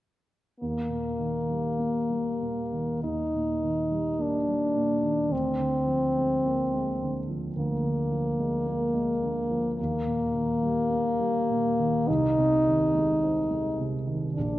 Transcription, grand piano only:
0.61 3.01 D#2 soft
0.90 1.37 A#2 soft
1.18 1.67 D#3 soft
1.50 1.98 G3 soft
1.79 2.28 A#3 soft
2.10 2.61 G3 soft
2.42 2.92 A#2 soft
2.73 3.22 D#3 soft
3.03 5.27 D#2 soft
3.35 3.80 A#2 soft
3.63 4.08 D#3 soft
3.92 4.36 G3 soft
4.19 4.64 A#3 soft
4.48 4.92 G3 soft
4.76 5.20 A#2 soft
5.02 5.31 D#3 soft
5.29 7.52 D2 soft
5.58 6.06 D3 soft
5.86 6.34 F3 soft
6.17 6.63 G#3 soft
6.46 6.91 A#3 soft
6.73 7.18 G#3 soft
7.02 7.46 D3 soft
7.29 7.73 F3 soft
7.56 9.74 D2 soft
7.84 8.28 D3 soft
8.11 8.55 F3 soft
8.40 8.84 G#3 soft
8.67 9.11 A#3 soft
8.94 9.39 G#3 soft
9.23 9.67 D3 soft
9.51 9.78 F3 soft
9.79 12.04 D#2 soft
10.06 10.49 A#2 soft
10.34 10.77 D#3 soft
10.61 11.06 G3 soft
10.90 11.36 A#3 soft
11.19 11.67 G3 soft
11.50 11.97 A#2 soft
11.79 12.08 D#3 soft
12.10 14.33 C2 soft
12.38 12.82 C3 soft
12.68 13.11 D#3 soft
12.95 13.38 G#3 soft
13.23 13.67 C4 soft
13.50 13.95 G#3 soft
13.79 14.25 C3 soft
14.07 14.36 D#3 soft
14.38 14.59 A#1 soft

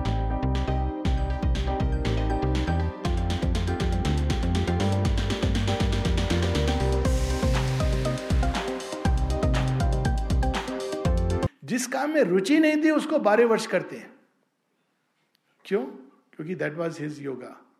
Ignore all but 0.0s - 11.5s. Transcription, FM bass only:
0.05 0.36 A1 medium
0.43 0.63 C2 medium
0.68 0.89 C2 medium
1.05 1.36 C2 loud
1.43 1.74 C2 medium
1.80 2.01 C2 loud
2.05 2.36 A1 loud
2.42 2.63 C2 medium
2.67 2.88 E2 medium
3.05 3.36 F2 loud
3.43 3.74 F2 medium
3.80 4.01 F2 loud
4.05 4.36 D2 loud
4.43 4.63 F2 medium
4.67 4.78 F2 medium
4.80 5.32 G2 loud
5.43 5.74 G2 loud
5.80 6.01 G2 loud
6.05 6.26 F2 loud
6.30 6.53 F2 medium
6.55 6.78 D2 medium
6.80 7.03 C2 medium
7.05 7.36 C2 loud
7.43 8.16 C3 medium
8.30 8.51 C2 loud
9.05 9.36 C2 loud
9.43 10.16 C3 medium
10.30 10.51 C2 loud
11.05 11.36 F2 loud
11.43 11.47 F3 medium

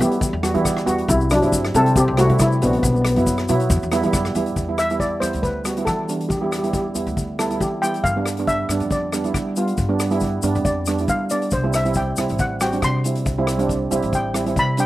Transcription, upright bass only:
0.00 0.31 E3 loud
0.33 0.54 E2 loud
0.55 0.85 E3 loud
0.87 1.07 E2 medium
1.08 1.40 C2 loud
1.42 1.72 G2 medium
1.74 2.05 C3 loud
2.08 2.28 C2 loud
2.30 2.59 C3 medium
2.63 2.82 A#1 loud
2.83 3.14 B1 loud
3.18 3.47 F#2 medium
3.50 3.69 B2 loud
3.70 3.81 E2 loud
3.83 4.02 E2 loud
4.04 4.13 E3 medium
4.13 4.33 F#2 medium
4.35 4.55 E2 medium
4.56 5.18 E2 medium
5.22 5.33 E2 medium
5.34 5.84 D2 medium
5.87 6.28 E3 loud
6.30 6.92 E2 medium
6.95 7.06 E2 medium
7.07 7.57 D2 medium
7.60 8.01 E3 medium
8.04 8.66 G2 medium
8.69 8.79 G2 medium
8.80 9.31 F2 medium
9.34 9.75 G3 loud
9.78 10.40 G2 medium
10.43 10.54 G2 medium
10.55 11.05 F2 medium
11.08 11.49 G3 medium
11.52 12.14 C2 medium
12.18 12.29 C2 medium
12.30 12.80 A1 medium
12.82 13.23 C3 medium
13.26 13.88 C2 medium
13.92 14.02 C2 medium
14.03 14.53 A1 medium
14.56 14.85 C3 medium

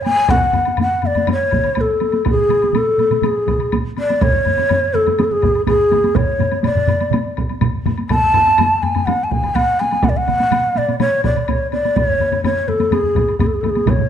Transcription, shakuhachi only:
0.05 0.32 G#5 loud
0.30 0.79 F#5 medium
0.81 1.07 F#5 medium
1.06 1.29 D5 medium
1.32 1.82 C#5 medium
1.81 2.28 A4 medium
2.29 2.78 G#4 medium
2.77 3.27 A4 medium
3.25 3.74 G#4 medium
3.99 4.24 D5 medium
4.22 4.96 C#5 loud
4.94 5.20 A4 medium
5.19 5.26 G#4 medium
5.24 5.33 A4 medium
5.32 5.66 G#4 medium
5.67 6.17 G#4 medium
6.15 6.63 C#5 medium
6.64 7.33 D5 medium
8.09 8.84 A5 medium
8.82 9.07 G#5 medium
9.06 9.25 F#5 medium
9.24 9.33 A5 medium
9.31 9.57 G#5 medium
9.55 9.81 F#5 medium
9.80 10.06 G#5 medium
10.04 10.11 F#5 medium
10.09 10.18 D5 medium
10.17 10.79 F#5 medium
10.77 10.99 D5 medium
11.00 11.22 C#5 medium
11.24 11.51 D5 medium
11.49 11.71 C#5 medium
11.72 11.98 D5 medium
11.96 12.44 C#5 medium
12.45 12.70 C#5 medium
12.68 12.94 A4 medium
12.92 13.38 G#4 medium
13.39 13.48 G#4 medium
13.46 13.55 A4 medium
13.54 13.62 G#4 medium
13.61 13.71 A4 medium
13.70 13.90 G#4 medium
13.89 14.09 C#5 medium

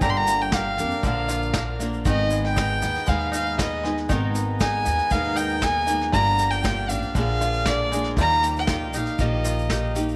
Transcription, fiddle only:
0.02 0.11 A#5 loud
0.10 0.19 C6 medium
0.17 0.43 A#5 loud
0.42 0.56 G5 medium
0.55 1.05 F5 medium
1.07 1.78 F5 medium
2.10 2.44 D#5 loud
2.46 3.11 G5 loud
3.09 3.34 F5 medium
3.35 3.58 F5 medium
3.59 3.95 D#5 medium
4.61 5.13 G#5 loud
5.12 5.38 F5 loud
5.37 5.65 G5 loud
5.63 6.01 G#5 loud
6.13 6.52 A#5 loud
6.51 6.91 G5 loud
6.89 7.15 F5 medium
7.16 7.69 F5 medium
7.67 8.05 D5 medium
8.21 8.55 A#5 loud
8.59 8.93 G5 medium
8.97 9.23 F5 medium
9.21 9.97 D#5 medium

